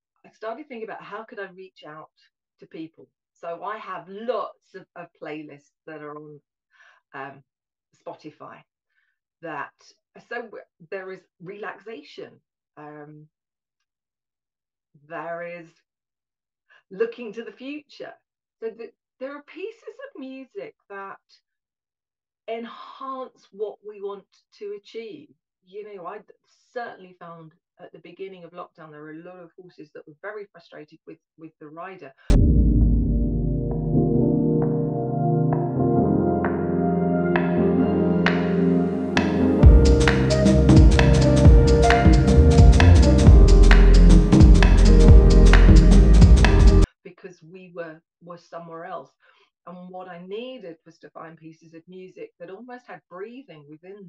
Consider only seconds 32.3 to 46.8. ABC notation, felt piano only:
X:1
M:4/4
L:1/8
Q:"Swing 16ths" 1/4=132
K:Cm
V:1 name="Felt piano"
[C,,E,B,D]6- [C,,E,B,D] [C,,E,B,F] | [C,,E,B,D]6- [C,,E,B,D] [C,,E,B,F] | [F,,G,A,E]6- [F,,G,A,E] [F,,G,A,G] | [F,,G,A,E]6 [F,,G,A,E] [F,,G,A,E] |
[DEB]6- [DEB] [DEd] | [DEB]6- [DEB] [DEd] | [A,EG]6- [A,EG] [A,EB] | [A,EG]6 [A,EG] [A,EG] |]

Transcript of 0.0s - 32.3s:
I started thinking about how could I reach out to people. So I have lots of, of playlists that are on um, Spotify that so there is relaxation. Um, there is looking to the future. So the, there are pieces of music that enhance what we want to achieve. You know i certainly found at the beginning of lockdown there were a lot of horses that were very frustrated with with the rider